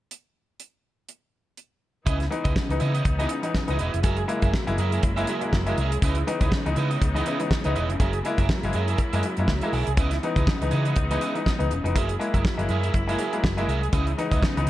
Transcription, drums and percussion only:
0.11 closed hi-hat
0.60 closed hi-hat
1.09 closed hi-hat
1.57 closed hi-hat
2.07 kick, closed hi-hat
2.20 snare, closed hi-hat
2.32 closed hi-hat
2.45 kick, closed hi-hat
2.56 kick, snare
2.70 closed hi-hat
2.80 closed hi-hat
2.95 closed hi-hat
3.05 kick, closed hi-hat
3.20 closed hi-hat
3.29 closed hi-hat
3.43 closed hi-hat
3.54 kick, snare
3.68 closed hi-hat
3.79 closed hi-hat
3.94 closed hi-hat
4.03 kick, closed hi-hat
4.17 closed hi-hat
4.29 closed hi-hat
4.42 kick, closed hi-hat
4.54 kick, snare
4.67 closed hi-hat
4.78 closed hi-hat
4.92 closed hi-hat
5.03 kick, closed hi-hat
5.17 closed hi-hat
5.27 closed hi-hat
5.41 closed hi-hat
5.53 kick, snare
5.67 closed hi-hat
5.78 closed hi-hat
5.92 closed hi-hat
6.02 kick, closed hi-hat
6.15 closed hi-hat
6.28 closed hi-hat
6.41 kick, closed hi-hat
6.52 kick, snare
6.66 closed hi-hat
6.76 closed hi-hat
6.91 closed hi-hat
7.02 kick, closed hi-hat
7.16 closed hi-hat
7.26 closed hi-hat
7.40 closed hi-hat
7.51 kick, snare
7.64 closed hi-hat
7.76 closed hi-hat
7.90 closed hi-hat
8.00 kick, closed hi-hat
8.13 closed hi-hat
8.25 closed hi-hat
8.38 kick, closed hi-hat
8.49 kick, snare
8.63 closed hi-hat
8.73 closed hi-hat
8.88 closed hi-hat
8.98 kick, closed hi-hat
9.13 closed hi-hat
9.23 closed hi-hat
9.37 closed hi-hat
9.48 kick, snare
9.61 closed hi-hat
9.73 open hi-hat
9.87 closed hi-hat
9.97 kick, closed hi-hat
10.11 snare, closed hi-hat
10.23 closed hi-hat
10.36 kick, closed hi-hat
10.47 kick, snare
10.62 closed hi-hat
10.71 closed hi-hat
10.85 closed hi-hat
10.96 kick, closed hi-hat
11.11 closed hi-hat
11.21 closed hi-hat
11.35 closed hi-hat
11.46 kick, snare
11.60 closed hi-hat
11.71 closed hi-hat
11.86 closed hi-hat
11.96 kick, closed hi-hat
12.09 closed hi-hat
12.21 closed hi-hat
12.34 kick, closed hi-hat
12.45 kick, snare
12.59 closed hi-hat
12.69 closed hi-hat
12.83 closed hi-hat
12.94 kick, closed hi-hat
13.09 closed hi-hat
13.19 closed hi-hat
13.33 closed hi-hat
13.44 kick, snare
13.58 closed hi-hat
13.69 closed hi-hat
13.83 closed hi-hat
13.93 kick, closed hi-hat
14.07 closed hi-hat
14.19 closed hi-hat
14.32 kick, closed hi-hat
14.43 kick, snare
14.57 closed hi-hat

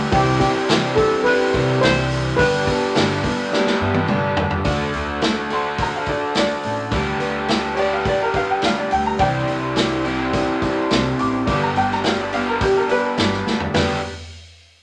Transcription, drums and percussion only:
0.12 kick, open hi-hat
0.41 kick, open hi-hat
0.69 snare, open hi-hat
0.97 kick, open hi-hat
1.26 open hi-hat
1.54 kick, open hi-hat
1.83 snare, open hi-hat
2.11 open hi-hat
2.39 kick, open hi-hat
2.67 kick, open hi-hat
2.95 snare, open hi-hat
3.24 kick, open hi-hat
3.53 snare
3.67 snare
3.94 high tom
4.08 mid tom
4.37 floor tom
4.51 floor tom
4.65 kick, open hi-hat
4.94 open hi-hat
5.22 snare, open hi-hat
5.50 open hi-hat
5.78 kick, open hi-hat
6.06 kick, open hi-hat
6.35 snare, open hi-hat
6.63 open hi-hat
6.91 kick, open hi-hat
7.20 open hi-hat
7.48 snare, open hi-hat
7.77 open hi-hat
8.05 kick, open hi-hat
8.34 kick, open hi-hat
8.62 snare, open hi-hat
8.91 open hi-hat
9.19 kick, open hi-hat
9.48 open hi-hat
9.76 snare, open hi-hat
10.05 open hi-hat
10.33 kick, open hi-hat
10.62 kick, open hi-hat
10.91 snare, open hi-hat
11.19 open hi-hat
11.47 kick, open hi-hat
11.76 open hi-hat
11.91 snare
12.04 snare, open hi-hat
12.33 open hi-hat
12.61 kick, open hi-hat
12.89 open hi-hat
13.18 snare, open hi-hat
13.33 snare
13.47 snare
13.60 floor tom
13.74 snare, floor tom, open hi-hat

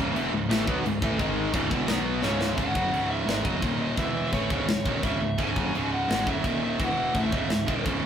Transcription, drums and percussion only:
0.16 china
0.51 snare, china
0.67 kick
0.86 china
1.02 kick
1.19 kick, china
1.54 kick, china
1.71 kick
1.88 snare, china
2.23 snare
2.41 snare
2.58 kick, china
2.75 kick
2.94 china
3.29 snare, china
3.45 kick
3.62 kick, china
3.98 kick, china
4.33 kick, china
4.50 kick
4.69 snare, china
4.86 kick
5.03 kick, china
5.38 kick, china
5.56 kick
5.75 china
6.11 snare, china
6.27 kick
6.44 kick, china
6.80 kick, china
7.15 kick, china
7.32 kick
7.50 snare, china
7.68 kick
7.86 kick, china

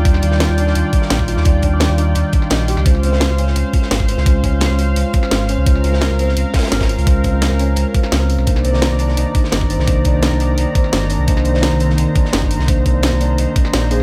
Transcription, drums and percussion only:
0.05 kick, closed hi-hat
0.14 snare
0.22 closed hi-hat
0.32 snare
0.40 snare, closed hi-hat
0.58 closed hi-hat, open hi-hat
0.67 snare
0.75 closed hi-hat
0.93 kick, closed hi-hat
1.02 snare
1.10 snare, closed hi-hat
1.19 kick
1.28 closed hi-hat, open hi-hat
1.37 snare
1.45 kick, closed hi-hat
1.62 kick, closed hi-hat
1.80 snare, closed hi-hat
1.98 closed hi-hat, open hi-hat
2.15 closed hi-hat
2.33 kick, closed hi-hat
2.42 snare
2.50 snare, closed hi-hat
2.68 closed hi-hat, open hi-hat
2.77 snare
2.86 kick, closed hi-hat
2.95 snare
3.03 closed hi-hat
3.12 snare
3.20 snare, closed hi-hat
3.38 closed hi-hat, open hi-hat
3.47 snare
3.56 closed hi-hat
3.73 kick, closed hi-hat
3.82 snare
3.91 snare, closed hi-hat
4.00 kick
4.08 closed hi-hat, open hi-hat
4.17 snare
4.26 kick, closed hi-hat
4.44 kick, closed hi-hat
4.61 snare, closed hi-hat
4.79 closed hi-hat, open hi-hat
4.96 closed hi-hat
5.13 kick, closed hi-hat
5.23 snare
5.31 snare, closed hi-hat
5.49 closed hi-hat, open hi-hat
5.66 kick, closed hi-hat
5.75 snare
5.84 closed hi-hat
5.93 snare
6.01 snare, closed hi-hat
6.19 closed hi-hat, open hi-hat
6.28 snare
6.37 closed hi-hat
6.54 kick, snare, closed hi-hat
6.59 snare, closed hi-hat
6.63 snare, closed hi-hat
6.67 snare, closed hi-hat
6.72 snare, closed hi-hat
6.81 kick, snare, closed hi-hat
6.89 open hi-hat
6.98 closed hi-hat
7.07 kick, closed hi-hat
7.24 kick, closed hi-hat
7.42 snare, closed hi-hat
7.59 closed hi-hat, open hi-hat
7.76 closed hi-hat
7.94 kick, closed hi-hat
8.03 snare
8.12 snare, closed hi-hat
8.30 open hi-hat
8.38 snare
8.47 kick, closed hi-hat
8.56 snare
8.64 closed hi-hat
8.74 snare
8.82 snare, closed hi-hat
8.99 closed hi-hat, open hi-hat
9.08 snare
9.17 closed hi-hat
9.35 kick, closed hi-hat
9.44 snare
9.52 snare, closed hi-hat
9.61 kick
9.70 closed hi-hat, open hi-hat
9.80 snare
9.88 kick, closed hi-hat
10.05 kick, closed hi-hat
10.22 snare, closed hi-hat
10.40 closed hi-hat, open hi-hat
10.58 closed hi-hat
10.75 kick, closed hi-hat
10.84 snare
10.93 snare, closed hi-hat
11.10 closed hi-hat, open hi-hat
11.28 kick, closed hi-hat
11.37 snare
11.45 closed hi-hat
11.54 snare
11.62 snare, closed hi-hat
11.80 closed hi-hat, open hi-hat
11.90 snare
11.98 closed hi-hat
12.15 kick, closed hi-hat
12.25 snare
12.33 snare, closed hi-hat
12.42 kick
12.51 closed hi-hat, open hi-hat
12.59 snare
12.68 kick, closed hi-hat
12.86 kick, closed hi-hat
13.03 snare, closed hi-hat
13.21 closed hi-hat, open hi-hat
13.38 closed hi-hat
13.56 kick, closed hi-hat
13.65 snare
13.73 snare, closed hi-hat
13.91 closed hi-hat, open hi-hat

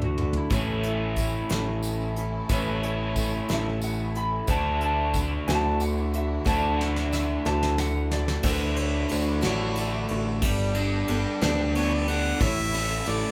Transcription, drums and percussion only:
0.01 mid tom
0.18 mid tom
0.33 floor tom
0.50 kick, closed hi-hat, tambourine
0.83 closed hi-hat
1.16 kick, closed hi-hat, tambourine
1.49 snare, closed hi-hat
1.83 closed hi-hat, tambourine
2.01 tambourine
2.16 closed hi-hat
2.49 kick, closed hi-hat, tambourine
2.83 closed hi-hat
3.16 kick, closed hi-hat, tambourine
3.49 snare, closed hi-hat
3.82 closed hi-hat, tambourine
3.99 tambourine
4.15 closed hi-hat
4.47 kick, closed hi-hat, tambourine
4.81 closed hi-hat
5.14 kick, closed hi-hat, tambourine
5.48 snare, closed hi-hat
5.80 closed hi-hat, tambourine
5.98 tambourine
6.14 closed hi-hat
6.46 kick, snare, tambourine
6.81 snare
6.96 snare
7.13 snare, tambourine
7.46 snare
7.63 snare
7.78 snare, tambourine
8.11 snare
8.28 snare
8.43 kick, crash, tambourine
8.76 ride
9.09 ride, tambourine
9.42 snare, ride
9.75 ride, tambourine
10.08 ride
10.42 kick, crash
10.74 ride
11.08 ride
11.41 snare, ride
11.75 ride
12.08 ride
12.41 kick, ride
12.74 ride
13.06 ride

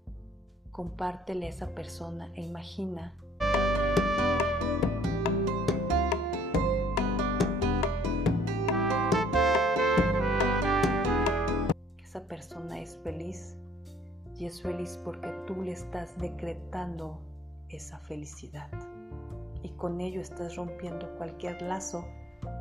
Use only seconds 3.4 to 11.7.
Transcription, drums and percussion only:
3.54 high bongo, high conga
3.76 high bongo, high conga
3.97 high bongo, high conga
4.18 high bongo
4.40 high bongo, high conga
4.61 high bongo, high conga
4.83 high bongo, low bongo, high conga
5.04 high conga
5.26 high bongo, high conga
5.47 high bongo, high conga
5.68 high bongo, high conga
5.90 high bongo, high conga
6.12 high bongo, high conga
6.33 high bongo, high conga
6.54 high bongo, low bongo, high conga
6.97 high bongo, high conga
7.19 high bongo, high conga
7.40 high bongo, high conga
7.62 high bongo
7.83 high bongo, high conga
8.05 high bongo, high conga
8.26 high bongo, low bongo, high conga
8.68 high bongo, high conga
8.90 high bongo, high conga
9.12 high bongo, high conga
9.33 high bongo, high conga
9.55 high bongo, high conga
9.76 high bongo, high conga
9.98 high bongo, low bongo, high conga
10.41 high bongo, high conga
10.62 high bongo, high conga
10.83 high bongo, high conga
11.05 high bongo
11.26 high bongo, high conga
11.48 high bongo, high conga

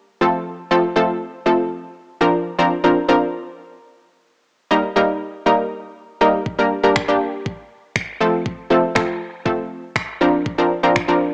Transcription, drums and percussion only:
6.46 kick
6.96 finger snap, kick
7.46 kick
7.96 finger snap, kick
8.46 kick
8.96 finger snap, kick
9.46 kick
9.96 finger snap, kick
10.46 kick
10.96 finger snap, kick

